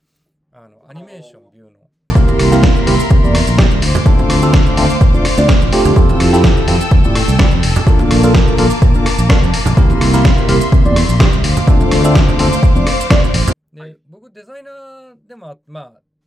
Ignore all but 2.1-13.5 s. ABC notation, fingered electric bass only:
X:1
M:4/4
L:1/16
Q:"Swing 16ths" 1/4=126
K:Dm
V:1 name="Fingered electric bass" clef=bass
C,, z C,,3 z C,, z C, E,, z B,,, z C,, D,, z | z2 D,,3 z D,, z A,,, z2 D,, z A,,, z D,, | F,, z F,,3 z F,, z F,,, A,, z C,, z F,, F,,, z | z2 B,,,3 z B,,, z B,, z2 B,,, z F,, z B,,, |
C,, z C,,3 z C,, z C, E,, z B,,, z C,, D,, z | z2 D,,3 z D,, z2 F,, z4 A,,, z |]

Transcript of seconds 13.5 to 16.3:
で、はい。僕デザイナーでもまあ